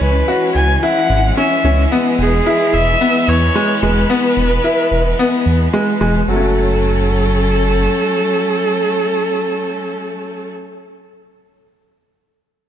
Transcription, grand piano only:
0.28 0.64 F#4 medium
0.83 1.18 E4 loud
1.37 1.55 C#4 medium
1.65 1.82 C#4 medium
1.92 2.28 B3 loud
2.46 2.82 E4 medium
3.01 3.37 B3 loud
3.55 3.73 G#3 medium
3.83 4.01 G#3 medium
4.10 4.46 B3 loud
4.64 5.00 E4 medium
5.19 5.55 B3 loud
5.74 5.91 G#3 loud
6.01 6.19 G#3 medium
6.28 10.50 F#3 medium
6.28 10.54 A3 medium
6.36 10.58 C#4 medium
6.40 10.62 F#4 medium

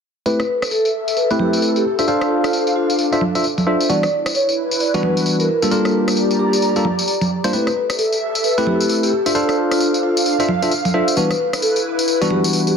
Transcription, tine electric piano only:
0.26 0.40 A3 medium
0.26 0.40 C4 medium
0.26 0.40 E4 medium
0.26 0.40 G4 medium
0.26 0.40 B4 medium
1.31 1.84 A3 medium
1.31 1.84 C4 medium
1.31 1.84 E4 medium
1.31 1.84 G4 medium
1.31 1.84 B4 medium
1.99 2.06 D4 medium
1.99 2.06 F4 medium
1.99 2.06 A4 medium
1.99 2.06 C5 medium
1.99 2.06 E5 medium
2.08 3.09 D4 medium
2.08 3.09 F4 medium
2.08 3.09 A4 medium
2.08 3.09 C5 medium
2.08 3.09 F5 medium
3.12 3.22 D4 medium
3.12 3.22 F4 medium
3.12 3.22 A4 medium
3.12 3.22 C5 medium
3.12 3.22 E5 medium
3.35 3.45 D4 medium
3.35 3.45 F4 medium
3.35 3.45 A4 medium
3.35 3.45 C5 medium
3.35 3.45 E5 medium
3.67 3.87 D4 medium
3.67 3.87 F4 medium
3.67 3.87 A4 medium
3.67 3.87 C5 medium
3.67 3.87 E5 medium
3.89 4.04 E3 medium
3.89 4.04 G3 medium
3.89 4.04 B3 medium
3.89 4.04 D4 medium
3.89 4.04 F#4 medium
4.94 5.48 E3 medium
4.94 5.48 G3 medium
4.94 5.48 B3 medium
4.94 5.48 D4 medium
4.94 5.48 F#4 medium
5.62 5.70 G3 medium
5.62 5.70 A#3 medium
5.62 5.70 D4 medium
5.62 5.70 F4 medium
5.62 5.70 A4 medium
5.71 6.73 G3 medium
5.71 6.73 A#3 medium
5.71 6.73 D4 medium
5.71 6.73 F4 medium
5.71 6.73 A#4 medium
6.76 6.85 G3 medium
6.76 6.85 A#3 medium
6.76 6.85 D4 medium
6.76 6.85 F4 medium
6.76 6.85 A4 medium
7.44 7.52 G3 medium
7.44 7.52 A#3 medium
7.44 7.52 D4 medium
7.44 7.52 F4 medium
7.44 7.52 C5 loud
7.53 7.67 A3 medium
7.53 7.67 C4 medium
7.53 7.67 E4 medium
7.53 7.67 G4 medium
7.53 7.67 B4 medium
8.58 9.11 A3 medium
8.58 9.11 C4 medium
8.58 9.11 E4 medium
8.58 9.11 G4 medium
8.58 9.11 B4 medium
9.26 9.34 D4 medium
9.26 9.34 F4 medium
9.26 9.34 A4 medium
9.26 9.34 C5 medium
9.26 9.34 E5 medium
9.35 10.36 D4 medium
9.35 10.36 F4 medium
9.35 10.36 A4 medium
9.35 10.36 C5 medium
9.35 10.36 F5 medium
10.40 10.49 D4 medium
10.40 10.49 F4 medium
10.40 10.49 A4 medium
10.40 10.49 C5 medium
10.40 10.49 E5 medium
10.62 10.72 D4 medium
10.62 10.72 F4 medium
10.62 10.72 A4 medium
10.62 10.72 C5 medium
10.62 10.72 E5 medium
10.94 11.15 D4 medium
10.94 11.15 F4 medium
10.94 11.15 A4 medium
10.94 11.15 C5 medium
10.94 11.15 E5 medium
11.17 11.31 E3 medium
11.17 11.31 G3 medium
11.17 11.31 B3 medium
11.17 11.31 D4 medium
11.17 11.31 F#4 medium
12.22 12.75 E3 medium
12.22 12.75 G3 medium
12.22 12.75 B3 medium
12.22 12.75 D4 medium
12.22 12.75 F#4 loud

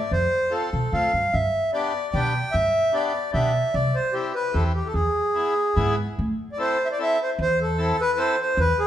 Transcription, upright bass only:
0.11 0.25 F2 medium
0.73 0.90 B2 medium
0.93 1.12 A2 medium
1.13 1.31 G2 medium
1.34 1.47 G2 medium
2.14 2.40 B2 medium
2.54 2.68 G2 medium
3.34 3.60 B2 medium
3.74 3.88 C2 medium
4.54 4.80 E2 medium
4.94 5.08 E2 medium
5.77 6.03 G#2 medium
6.19 6.32 A2 medium
7.39 7.90 E2 medium
8.57 8.71 E2 medium

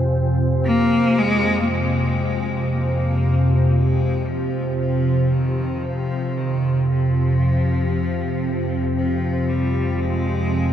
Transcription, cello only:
0.65 1.20 A#3 loud
1.19 1.62 G#3 loud
1.62 1.70 A#3 medium
1.68 2.74 G#3 loud
2.73 3.70 A#3 medium
3.70 3.77 A#3 medium
3.75 4.30 G#3 medium
4.28 4.79 F3 medium
4.80 5.34 F3 medium
5.33 5.86 D#3 medium
5.85 6.39 F3 medium
6.38 6.88 D#3 medium
6.89 8.91 F3 medium
8.96 9.51 F3 medium
9.49 10.02 G3 medium
10.00 10.72 G#3 medium

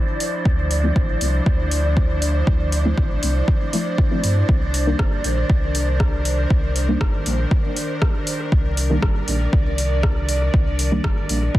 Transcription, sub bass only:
0.45 0.91 D2 loud
0.96 1.15 A1 loud
1.21 1.40 C2 loud
1.46 2.42 D2 medium
2.47 2.93 D2 loud
2.98 3.17 A1 loud
3.23 3.42 C2 loud
4.24 4.43 G2 medium
4.49 4.95 C2 medium
4.99 5.19 G1 loud
5.24 5.44 A#1 loud
5.50 6.46 C2 medium
6.50 6.96 C2 loud
7.01 7.20 G1 loud
7.26 7.46 A#1 loud
8.52 8.98 C2 loud
9.03 9.22 G1 loud
9.28 9.47 A#1 loud
9.53 10.49 C2 medium
10.54 11.00 C2 loud
11.04 11.24 G1 loud
11.29 11.49 A#1 loud

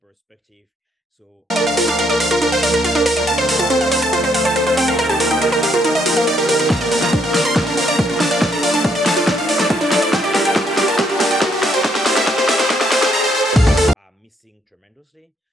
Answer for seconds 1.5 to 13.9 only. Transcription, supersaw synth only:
1.56 1.64 A#4 medium
1.67 1.75 F5 medium
1.77 1.85 A#4 medium
1.88 1.96 F5 medium
1.99 2.07 A#4 medium
2.09 2.18 A#4 medium
2.20 2.28 F5 medium
2.31 2.39 A#4 medium
2.42 2.50 A#4 medium
2.52 2.60 C5 medium
2.63 2.71 A#4 medium
2.74 2.82 A#4 medium
2.84 2.92 F5 medium
2.95 3.03 A#4 medium
3.06 3.14 A#4 medium
3.16 3.25 A#4 medium
3.27 3.35 A5 loud
3.38 3.46 C5 medium
3.49 3.57 C5 medium
3.59 3.67 A5 loud
3.70 3.78 C5 medium
3.81 3.89 C5 medium
3.91 4.00 C5 medium
4.02 4.10 A5 medium
4.13 4.21 C5 medium
4.24 4.32 C5 medium
4.34 4.43 C5 medium
4.45 4.53 A5 medium
4.56 4.64 C5 medium
4.67 4.75 C5 medium
4.77 4.85 G5 medium
4.88 4.96 A#4 medium
4.99 5.07 A#4 medium
5.09 5.17 A5 medium
5.20 5.28 A#4 medium
5.31 5.39 G5 medium
5.42 5.50 A#4 medium
5.52 5.60 A#4 medium
5.63 5.71 F5 medium
5.74 5.82 A#4 medium
5.84 5.92 A#4 medium
5.95 6.03 D#5 medium
6.06 6.14 A#4 medium
6.17 6.25 A#4 medium
6.27 6.35 D5 medium
6.38 6.46 A#4 medium
6.49 6.57 A#4 medium
6.59 6.68 A#4 medium
6.70 6.78 A#5 loud
6.81 6.89 A#4 medium
6.92 7.00 A#4 medium
7.02 7.10 A#5 loud
7.13 7.21 A#4 medium
7.24 7.32 A#4 medium
7.34 7.43 A#4 medium
7.45 7.53 C6 medium
7.56 7.64 A#4 medium
7.67 7.75 A#4 medium
7.77 7.85 A#4 medium
7.88 7.96 A#5 medium
7.99 8.07 A#4 medium
8.10 8.18 A#4 medium
8.20 8.28 A5 medium
8.31 8.39 D5 medium
8.42 8.50 D5 medium
8.52 8.60 A#5 medium
8.63 8.71 D5 medium
8.74 8.82 A5 loud
8.84 8.93 D5 medium
8.95 9.03 D5 medium
9.06 9.14 A5 loud
9.17 9.25 D5 medium
9.27 9.35 D5 medium
9.38 9.46 F5 medium
9.49 9.57 D5 medium
9.59 9.67 D5 medium
9.70 9.78 A5 medium
9.81 9.89 D5 medium
9.92 10.00 D5 medium
10.02 10.10 D5 medium
10.13 10.21 G5 loud
10.24 10.32 G4 medium
10.34 10.43 G4 medium
10.45 10.53 G5 loud
10.56 10.64 G4 medium
10.67 10.75 G4 medium
10.77 10.85 G4 medium
10.88 10.96 A5 medium
10.99 11.07 G4 medium
11.09 11.17 G4 medium
11.20 11.28 G4 medium
11.31 11.39 G5 loud
11.41 11.50 G4 medium
11.52 11.60 G4 medium
11.63 11.71 E5 loud
11.74 11.82 C5 medium
11.84 11.93 C5 medium
11.95 12.03 G5 medium
12.06 12.14 C5 medium
12.16 12.25 E5 loud
12.27 12.35 C5 medium
12.38 12.46 C5 medium
12.49 12.57 E5 medium
12.59 12.67 C5 medium
12.81 12.89 A5 medium
12.92 13.00 C5 medium
13.02 13.10 C5 medium
13.13 13.21 A#5 loud
13.24 13.32 C5 medium
13.35 13.43 C5 medium
13.45 13.53 C5 medium
13.56 13.64 F5 loud
13.67 13.75 A4 medium
13.77 13.85 A4 medium
13.88 13.93 F5 loud

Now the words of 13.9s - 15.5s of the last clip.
are missing tremendously.